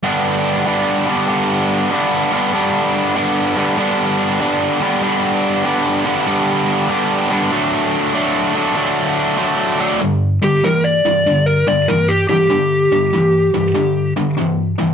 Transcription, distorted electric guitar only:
X:1
M:4/4
L:1/8
Q:"Swing" 1/4=96
K:G
V:1 name="Distorted electric guitar" clef=bass
[G,,D,G,B,D]2 [G,,D,G,B,D] [G,,D,G,B,D] [G,,D,G,B,D]2 [G,,D,G,B,D] [G,,D,G,B,D] | [G,,D,G,B,D]2 [G,,D,G,B,D] [G,,D,G,B,D] [G,,D,G,B,D]2 [G,,D,G,B,D] [G,,D,G,B,D] | [G,,D,G,B,D]2 [G,,D,G,B,D] [G,,D,G,B,D] [G,,D,G,B,D]2 [G,,D,G,B,D] [G,,D,G,B,D] | [D,F,A,D]2 [D,F,A,D] [D,F,A,D] [D,F,A,D]2 [D,F,A,D] [D,F,A,D] |
[G,,D,] [G,,D,] [G,,E,] [G,,E,] [G,,D,] [G,,D,] [G,,E,] [G,,E,] | [G,,D,] [G,,D,] [G,,E,] [G,,E,] [G,,D,] [G,,D,] [G,,E,] [G,,E,] |]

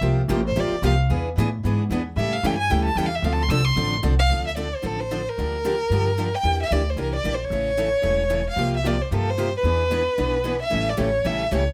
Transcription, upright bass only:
X:1
M:4/4
L:1/8
Q:"Swing" 1/4=225
K:Dm
V:1 name="Upright bass" clef=bass
C,,2 A,,,2 B,,, z C,,2 | E,,2 A,,2 ^G,,2 E,,2 | A,,2 G,,2 D,,2 E,,2 | D,,2 C,,2 A,,,2 C,,2 |
D,,4 A,,,4 | D,,4 G,,4 | E,,2 D,,2 C,,2 B,,,2 | A,,,4 E,,,4 |
C,,4 G,,4 | E,,4 =B,,,4 | A,,,2 A,,,2 B,,,2 ^C,,2 |]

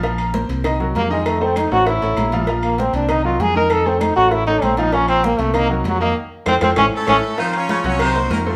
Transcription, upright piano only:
X:1
M:4/4
L:1/8
Q:1/4=196
K:Bbm
V:1 name="Upright piano"
[F,Ff]2 [B,Bc]2 [E,Ee] [G,GB]2 [E,Ee]- | [E,Ee] [=A,=Ac]2 [A,Ad]2 [A,A^c]2 [F,Ff] | [F,Ff]2 [B,Bc]2 [E,Ee] [G,GB]2 [E,Ee]- | [E,Ee] [=A,=Ac]2 [A,Ad]2 [A,A^c]2 [F,Ff] |
[F,Ff]2 [B,Bc]2 [E,Ee] [G,GB]2 [E,Ee] | z2 [F=Ac] [FAc] [=EA^c] z [EAc] z | [F,Ff]2 [F,Ff] [G,Gg]2 [B,Bc]2 [=A,=Ac] |]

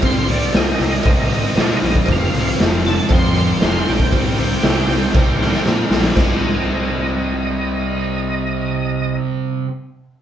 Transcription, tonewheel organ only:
X:1
M:4/4
L:1/8
Q:1/4=117
K:Cm
V:1 name="Tonewheel organ"
c' d e4- e e | f2 z =a c'3 g- | g6 z2 | e8- |
e8 |]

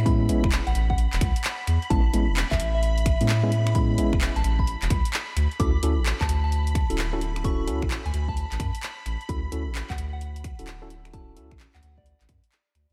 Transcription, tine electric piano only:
X:1
M:4/4
L:1/16
Q:"Swing 16ths" 1/4=130
K:Dlyd
V:1 name="Tine electric piano"
[G,B,CE]2 [G,B,CE] z12 z | [G,B,CE] z [G,B,CE] z8 [G,B,CE] z [G,B,CE] z2 | [G,B,CE]2 [G,B,CE] z12 z | [CEFA] z [CEFA] z8 [CEFA] z [CEFA] z2 |
[CEFA]2 [CEFA] z12 z | [CEFA] z [CEFA] z8 [CEFA] z [CEFA] z2 | [CEFA]2 [CEFA] z12 z |]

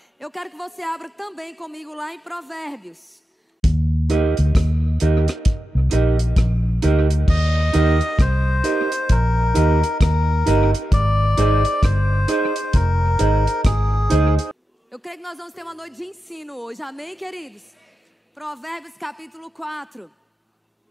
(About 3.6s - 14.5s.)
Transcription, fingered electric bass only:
X:1
M:4/4
L:1/16
Q:"Swing 16ths" 1/4=66
K:Eb
V:1 name="Fingered electric bass" clef=bass
E,,3 D,, E,,2 E,, z2 C,, B,,,2 B,,,2 D,,2 | E,,2 E,, z C,,2 z2 B,,,2 E,, z E,,2 G,,, z | A,,,2 A,,, z G,,,2 z2 F,,,2 A,,, z A,,,2 D,, z |]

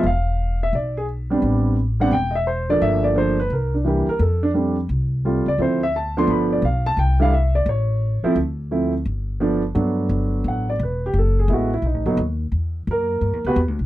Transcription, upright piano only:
X:1
M:4/4
L:1/8
Q:"Swing" 1/4=173
K:Gmix
V:1 name="Upright piano"
f3 e d _A z2 | z3 ^f g [_e=e] c d | e d c B _B D G B | A D z4 z d |
c e a c' b d f a | g f e d ^c4 | z8 | [K:G] z4 f d B G |
A ^G F E ^D3 z | z2 [_B,_B]3 [=B,FG=B] z2 |]
V:2 name="Upright piano"
z6 z [G,B,CD]- | [G,B,CD]2 z [G,B,CD] z3 [F,A,_B,D]- | [F,A,_B,D]2 [F,A,B,D] z3 [E,G,B,D] z | z2 [G,A,CD] z3 [G,A,CF] z |
[F,A,CE] z2 [F,A,B,D]3 z2 | z [G,A,DE] z4 z [F,A,CE] | z2 [F,A,CE] z3 [F,A,B,D] z | [K:G] [F,A,B,D]4- [F,A,B,D] z3 |
z2 [^G,A,B,E] z2 [F,A,B,^D] z2 | z8 |]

